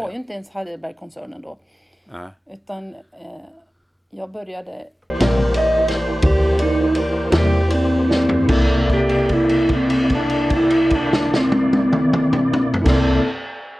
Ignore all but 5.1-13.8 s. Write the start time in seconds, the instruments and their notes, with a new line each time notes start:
Already playing: tonewheel organ E3 A#3 G4 C5, electric slide guitar C5
5.20 fm bass A#1, clean electric guitar C3 G3 A#3 E4, tine electric piano E4 A#4 D5, electric slide guitar A#4, snare, ride
5.53 tine electric piano E4 A#4 D5, ride
5.58 electric slide guitar D#5
5.88 tine electric piano E4 A#4 D5, electric slide guitar C5, snare, ride
6.22 fm bass D2, tine electric piano E4 A#4 D5, electric slide guitar G4, kick, ride
6.58 tine electric piano E4 A#4 D5, ride
6.62 electric slide guitar D#4
6.95 tine electric piano E4 A#4 D5, ride
7.00 electric slide guitar A#4
7.30 fm bass E2, clean electric guitar C3 G3 A#3 E4, tine electric piano E4 A#4 D5, snare, ride
7.38 electric slide guitar G4
7.69 tine electric piano E4 A#4 D5, ride
7.74 electric slide guitar C4
8.08 tine electric piano E4 A#4 D5, snare
8.13 electric slide guitar C4
8.29 floor tom
8.46 fm bass C2, clean electric guitar C3, tine electric piano E4 A4, kick, crash
8.50 tonewheel organ A#3 E4 D5, clean electric guitar A#3 E4, tine electric piano A#4 D5
8.89 kick, crash
8.93 electric slide guitar G4
9.09 crash
9.29 kick, crash
9.33 electric slide guitar E4
9.49 crash
9.69 kick, crash
9.76 electric slide guitar C4
9.90 crash
10.10 kick, crash
10.15 electric slide guitar D4
10.30 crash
10.50 kick, crash
10.56 electric slide guitar E4
10.70 crash
10.90 kick, crash
10.95 electric slide guitar D4
11.13 snare
11.34 electric slide guitar C4, snare
11.52 high tom
11.73 high tom
11.93 mid tom
12.13 mid tom
12.33 mid tom
12.53 mid tom
12.74 floor tom
12.82 clean electric guitar C3, tine electric piano E4 A4, crash
12.86 fm bass C2, clean electric guitar A#3, tonewheel organ A#3 E4 A4 D5, electric slide guitar C4, tine electric piano A#4 D5, kick, snare
12.91 clean electric guitar E4 A4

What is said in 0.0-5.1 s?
var ju inte ens Heidelberg-koncernen då. Äh. Utan eh, jag började,